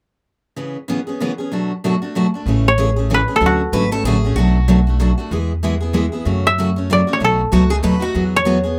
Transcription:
0.56 C#3 E3 B3 C#4 G#4
0.88 C#3 E3 B3 C#4 G#4
1.07 B3 C#4 G#4
1.20 C#3 E3 B3 C#4 G#4
1.38 B3 C#4 G#4
1.52 B2 F#3 A3 D4 F#4
1.84 B2 F#3 A3 D4 F#4
2.02 A3 D4 F#4
2.15 B2 F#3 A3 D4 F#4
2.34 A3 D4 F#4
2.46 A1 C#3 E3 A3 C#4 G#4
2.68 C#5
2.78 C#3 E3 A3 C#4 G#4
2.96 A3 C#4 G#4
3.10 C#3 E3 A3 C#4 G#4
3.14 B4
3.28 A3 C#4 G#4
3.36 A4
3.40 D2 D3 F#3 A3 C#4 F#4
3.46 F#4
3.72 G#1 D3 F#3 A3 C#4 F#4 B4
3.91 A3 C#4 F#4 A4
4.04 A1 D3 F#3 A3 C#4 G#4
4.08 F#4
4.25 A3 C#4 F#4
4.36 B1 B2 F#3 A3 D4 F#4
4.68 B2 F#3 A3 D4 F#4
4.87 A3 D4 F#4
5.00 B2 F#3 A3 D4 F#4
5.18 A3 D4 F#4
5.31 E2 E3 G#3 B3 E4 G#4
5.63 E3 G#3 B3 E4 G#4
5.81 B3 E4 G#4
5.93 E3 G#3 B3 E4 G#4
6.12 B3 E4 G#4
6.25 F#2 C#3 F#3 A3 C#4 F#4
6.47 E5
6.58 C#3 F#3 A3 C#4 F#4
6.76 A3 C#4 F#4
6.90 C#3 F#3 A3 C#4 F#4 D5
7.07 A3 C#4 F#4
7.13 C#5
7.20 B1 B2 F#3 A3 D#4 F#4
7.24 A4
7.52 C#2 B2 F#3 A3 D#4 F#4
7.70 A3 D#4 F#4 G#4
7.83 D#2 B2 F#3 A3 D#4 F#4 B4
8.00 A3 D#4 F#4
8.14 E2 E3 F#3 B3 F#4 G#4
8.36 C#5
8.45 E3 F#3 B3 F#4 G#4
8.63 B3 F#4 G#4

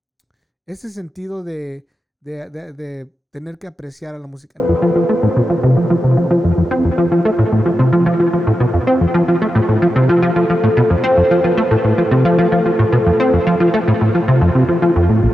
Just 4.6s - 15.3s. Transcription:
Already playing: B4
4.68 F2
4.82 F3
4.95 F3
5.09 A3
5.22 A2 C5
5.36 B2
5.50 F3
5.63 C3
5.77 F3
5.90 F3
6.04 C3
6.17 F3
6.31 F3
6.44 F2
6.58 F2
6.71 C4
6.85 F2
6.98 F3
7.12 F3
7.25 A3
7.39 A2
7.52 A2
7.66 F3
7.79 C3
7.93 F3
8.06 F3
8.20 F3
8.33 F3
8.47 A2
8.60 B2
8.74 F2
8.87 C4
9.01 F2
9.14 F3
9.28 F3
9.42 A3
9.55 A2
9.68 A2
9.82 F3
9.96 C3
10.09 F3
10.22 F3
10.36 F3 A4
10.50 F3
10.63 A2
10.77 B2
10.90 F2 C5
11.04 C4
11.17 F2
11.31 F3
11.44 F3 B4
11.58 A3
11.71 A2 A4
11.85 A2
11.98 F3
12.11 C3
12.25 F3
12.38 F3
12.52 F3
12.66 F3
12.79 A2
12.93 B2
13.06 F2
13.20 C4
13.33 F2
13.47 F3
13.60 F3
13.74 A3
13.87 A2
14.01 A2
14.14 F3
14.28 C3
14.41 F2
14.55 C3
14.68 F3
14.82 F3
14.96 F2
15.09 A2
15.23 A#1

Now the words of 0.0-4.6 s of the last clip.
ese sentido de, de, tener que apreciar a la música.